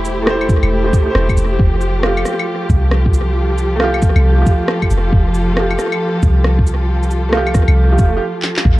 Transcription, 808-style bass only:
Already playing: E1
0.63 E1
1.15 E1
1.37 E1
1.59 F1
2.69 C2
4.16 C2
4.91 F1
5.13 F1
6.23 C2
7.68 C2
7.99 F1
8.65 A1

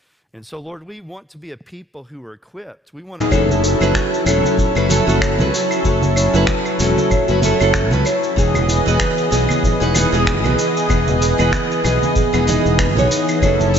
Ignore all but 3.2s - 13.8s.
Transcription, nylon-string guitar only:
3.31 F#3 C#4 E4 A4
3.80 F#3 C#4 E4 B4
4.26 F#3 C#4 E4 A4
4.75 F#3 C#4 E4 B4
4.89 F#3 C#4 E4 A4
5.07 F#3 C#4 E4 A4
5.39 F#3 C#4 E4 B4
5.84 F#3 C#4 E4 A4
6.34 F#3 C#4 E4 B4
6.79 F#3 C#4 E4 A4
7.28 F#3 C#4 E4 B4
7.42 F#3 C#4 E4 A4
7.60 F#3 C#4 E4 A4
7.91 F#3 C#4 E4 B4
8.36 E3 B3 D#4 G#4
8.86 E3 B3 B4 D#5
9.31 E3 B3 G#4 D#5
9.80 E3 B3 D#4 B4
9.94 E3 B3 D#4 G#4
10.12 E3 B3 D#4 G#4
10.44 E3 B3 D#4 B4
10.89 E3 B3 D#4 G#4
11.38 E3 B3 B4 D#5
11.84 E3 B3 G#4 D#5
12.33 E3 B3 D#4 B4
12.47 E3 B3 G#4 D#5
12.96 E3 B3 D#4 C#5
13.42 F#3 C#4 E4 A4

